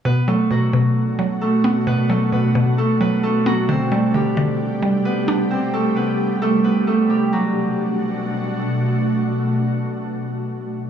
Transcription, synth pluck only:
X:1
M:4/4
L:1/8
Q:1/4=132
K:Bphr
V:1 name="Synth pluck" clef=bass
B,, F, B,, B,,2 F,2 B, | B,, F, B,, B,,2 F,2 B, | D, G, D, D,2 G,2 D- | D4 z4 |
z8 | z8 |]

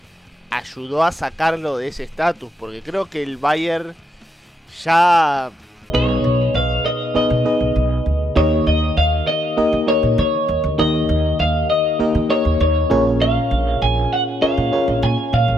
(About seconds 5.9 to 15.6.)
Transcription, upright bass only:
X:1
M:4/4
L:1/16
Q:1/4=99
K:Ebm
V:1 name="Upright bass" clef=bass
C,,2 C,,2 C,,2 z3 C, z C,, C,,2 =D,,2 | E,,2 E,,2 E,,2 z3 E, z B,, E, z E,, =D,, | E,,2 E,,2 E,,2 z3 E, z E,, E,,2 B,,,2- | B,,,2 B,,,2 B,,,2 z3 B,, z B,,, B,, z B,, =A,,, |]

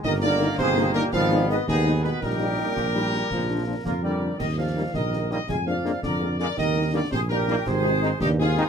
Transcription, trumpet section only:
X:1
M:6/8
L:1/8
Q:3/8=110
K:Eb
V:1 name="Trumpet section"
e d2 c2 B | f2 e A2 _c | B6- | B3 B d2 |
e f2 e2 e | a f2 d2 d | e2 d c B2 | c3 G A2 |]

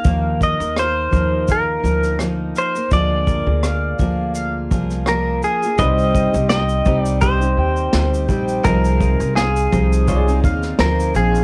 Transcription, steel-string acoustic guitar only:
X:1
M:4/4
L:1/16
Q:"Swing 16ths" 1/4=84
K:Cm
V:1 name="Steel-string acoustic guitar"
[E,F,B,EB]3 [B,EB]3 [F,B,EB]4 [F,B,EB]2 [F,B,EB]3 [B,EB] | [D,F,B,FA]3 [B,FA]3 [F,B,FA]4 [F,B,FA]2 [F,B,FA]3 [B,FA] | [C,G,CEG]3 [CEG]3 [G,CEG]3 [CEG]3 [G,CEG]2 [G,CEG]2 | [C,F,CEA]3 [CEA]3 [F,CEA]3 [CEA]3 [F,CEA]2 [F,CEA]2 |]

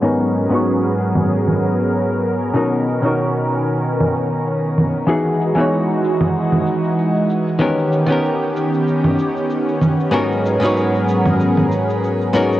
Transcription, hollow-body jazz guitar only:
X:1
M:4/4
L:1/16
Q:"Swing 16ths" 1/4=95
K:G#m
V:1 name="Hollow-body jazz guitar"
[G,,B,CDFA]3 [G,,B,CDFc]12- [G,,B,CDFc] | [B,,CDFA]3 [B,,CDFA]12- [B,,CDFA] | [E,B,DFG]3 [E,B,DFc]12- [E,B,DFc] | [D,B,C=GA]3 [D,B,CGA]12- [D,B,CGA] |
[G,,B,CDFA]3 [G,,B,CDFc]8- [G,,B,CDFc]3 [G,,B,CDFA]2 |]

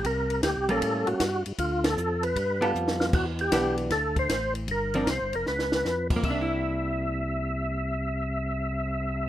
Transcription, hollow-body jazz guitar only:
X:1
M:4/4
L:1/8
Q:"Swing" 1/4=155
K:Cmix
V:1 name="Hollow-body jazz guitar"
z3 [G,B,_D]3 z2 | z4 z [G,=B,FA]3 | z2 [E,=B,DG]2 z4 | z [F,CD] z6 |
[B,DE]8- | [B,DE]8 |]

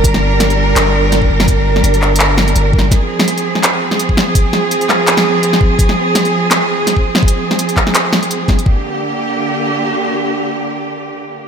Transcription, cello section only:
X:1
M:4/4
L:1/8
Q:"Swing 16ths" 1/4=167
K:Gphr
V:1 name="Cello section"
[G,DB]8- | [G,DB]8 | [F,CA]8- | [F,CA]8- |
[F,CA]8- | [F,CA]8 | [D,B,G]8- | [D,B,G]8 |]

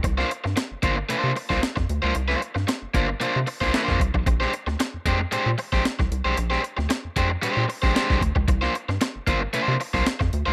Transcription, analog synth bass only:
X:1
M:4/4
L:1/16
Q:1/4=114
K:Cdor
V:1 name="Analog synth bass" clef=bass
C,,2 z G,, z G,,, G,,,2 C, C, z C,, z F,, D,, _D,, | C,,2 z G,, z G,,, G,,,2 C, C, z C,, z F,, C,, =B,,, | B,,,2 z D,, z F,, F,,2 B,, B,, z B,,, z C,, C,, =B,,, | B,,,2 z D,, z F,, F,,2 B,, B,, z B,,, z C,, D,, _D,, |
C,,2 z G,, z G,,, G,,,2 C, C, z C,, z F,, D,, _D,, |]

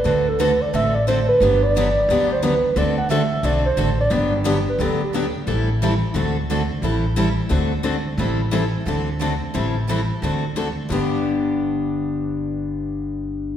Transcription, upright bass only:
X:1
M:4/4
L:1/8
Q:"Swing" 1/4=177
K:G
V:1 name="Upright bass" clef=bass
D,,4 A,,,4 | G,,,4 D,,4 | D,,4 B,,,2 A,,,2 | G,,,4 D,,4 |
A,,,4 D,,4 | A,,,4 D,,4 | A,,,4 D,,4 | A,,,4 D,,4 |
G,,,8- | G,,,8 |]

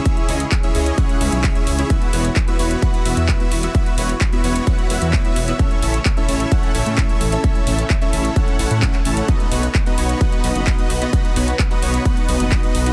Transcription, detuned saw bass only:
X:1
M:4/4
L:1/16
Q:1/4=130
K:E
V:1 name="Detuned saw bass" clef=bass
z2 C,, z3 C,, z3 C,, B,,, z2 C,, z | z2 E,,, z3 E,,, z3 E,,, E,, z2 E,,, z | z2 E,,, z3 E,,, z3 E,,, E,, z2 E,,, z | z2 A,,, z3 A,,, z3 A,,, A,, z2 A,,, z |
z2 A,,, z3 A,,, z3 A,,, A,, z2 A,,, z | z2 B,,, z3 B,,, z3 B,,, F,,, z2 B,,, z | z2 B,,, z3 B,,, z3 B,,, F,,, z2 B,,, z |]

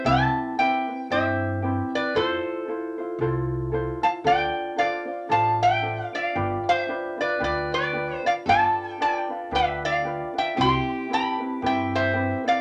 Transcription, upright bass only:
X:1
M:4/4
L:1/8
Q:"Swing" 1/4=114
K:C
V:1 name="Upright bass" clef=bass
C,, z3 G,,4 | F,, z3 C,,4 | D,, z3 A,,,4 | G,,, z3 D,,4 |
G,,, z3 D,,4 | C,, z3 G,,4 |]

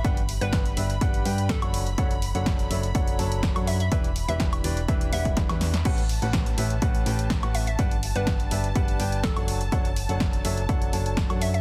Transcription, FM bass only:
X:1
M:4/4
L:1/16
Q:1/4=124
K:D
V:1 name="FM bass" clef=bass
G,,,3 G,,,3 G,,,2 G,,,2 G,,3 F,,,3 | F,,,3 F,,,3 F,,,2 F,,,2 F,,,3 F,,3 | E,,,3 E,,,3 E,,,2 E,,,2 E,,,3 E,,3 | A,,,3 A,,,3 A,,,2 A,,,2 A,,,3 A,,,3 |
G,,,3 G,,,3 G,,,2 G,,,2 G,,,3 F,,,3 | F,,,3 F,,,3 F,,,2 F,,,2 F,,,3 F,,3 |]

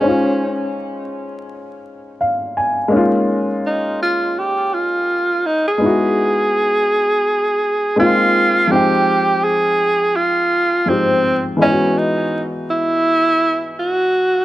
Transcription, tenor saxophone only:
X:1
M:4/4
L:1/16
Q:"Swing 16ths" 1/4=83
K:Fm
V:1 name="Tenor saxophone"
D4 z12 | z4 E2 F2 G2 F4 E A- | A12 F4 | G4 A4 F4 C4 |
D2 ^D3 z =E6 _G4 |]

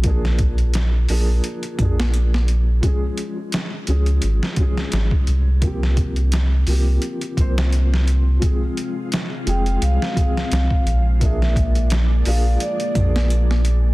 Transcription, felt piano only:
X:1
M:4/4
L:1/16
Q:"Swing 16ths" 1/4=86
K:Bbdor
V:1 name="Felt piano"
[F,B,=DA]6 [F,B,DA]4 [F,B,DA]6 | [F,A,DA]6 [F,A,DA]4 [F,A,DA]6 | [F,B,CG]6 [F,B,CG]4 [F,B,Cc] [CF] z4 | [F,A,CA]6 [F,A,CA]4 [F,A,CA]6 |
[F,B,=DA]6 [F,B,DA]4 [F,B,DA]6 |]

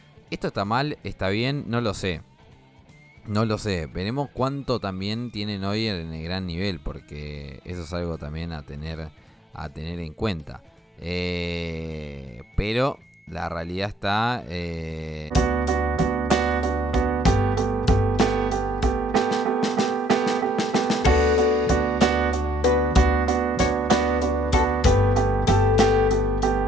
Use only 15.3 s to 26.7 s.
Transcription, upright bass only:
X:1
M:6/8
L:1/8
Q:3/8=63
K:D
V:1 name="Upright bass" clef=bass
D,,2 D,,4 | G,,,2 G,,,4 | z6 | D,,2 D,,4 |
D,,2 D,,4 | G,,,2 G,,,4 |]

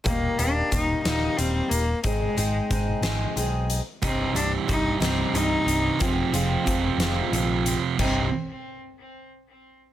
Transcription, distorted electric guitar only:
X:1
M:6/8
L:1/8
Q:3/8=61
K:Cm
V:1 name="Distorted electric guitar" clef=bass
z6 | z6 | [C,,G,,C,] [C,,G,,C,] [C,,G,,C,] [C,,G,,C,] [C,,G,,C,] [C,,G,,C,] | [F,,C,F,] [F,,C,F,] [F,,C,F,] [F,,C,F,] [F,,C,F,] [F,,C,F,] |
[C,,G,,C,] z4 z |]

